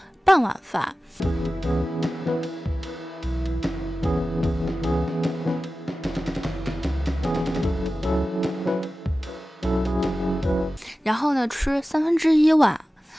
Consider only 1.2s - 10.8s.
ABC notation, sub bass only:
X:1
M:4/4
L:1/8
Q:"Swing 16ths" 1/4=75
K:F#m
V:1 name="Sub bass" clef=bass
F,,, C,, z3 B,,, F,,,2- | F,,, C,, z2 E,,, F,,, C,, E,,, | F,,, C,, z3 B,,, F,,,2 |]